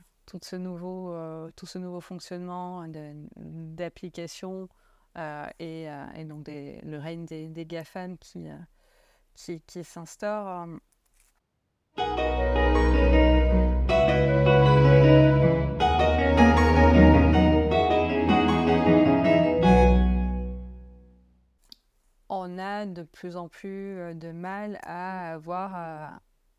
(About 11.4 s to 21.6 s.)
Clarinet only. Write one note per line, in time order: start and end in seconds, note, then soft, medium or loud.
11.98 12.12 A#4 soft
12.17 12.31 A#4 soft
12.36 12.50 A#4 medium
12.56 12.69 A#4 medium
12.75 12.88 A#4 medium
12.94 13.07 A#4 medium
13.13 13.26 A#4 medium
13.32 13.46 A#4 soft
13.51 13.64 A#4 soft
13.90 14.03 B4 soft
14.08 14.22 B4 medium
14.28 14.41 B4 medium
14.47 14.60 B4 medium
14.66 14.79 B4 medium
14.85 14.98 B4 medium
15.04 15.17 B4 medium
15.23 15.36 B4 medium
15.42 15.55 B4 soft
15.80 15.94 A#4 soft
15.99 16.13 A#4 medium
16.18 16.32 A#4 medium
16.38 16.51 A#4 medium
16.57 16.70 A#4 medium
16.76 16.89 A#4 medium
16.95 17.08 A#4 medium
17.14 17.28 A#4 medium
17.34 17.47 A#4 soft
17.72 17.85 G#4 soft
17.90 18.04 G#4 soft
18.10 18.23 G#4 medium
18.29 18.42 G#4 medium
18.48 18.61 G#4 medium
18.67 18.80 G#4 medium
18.86 18.99 G#4 medium
19.05 19.19 G#4 soft
19.24 19.38 G#4 soft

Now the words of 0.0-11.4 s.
tout, ce nouveau, tout ce nouveau fonctionnement d'application et, et, donc le règne des, des GAFAN qui, qui, qui s'instaure,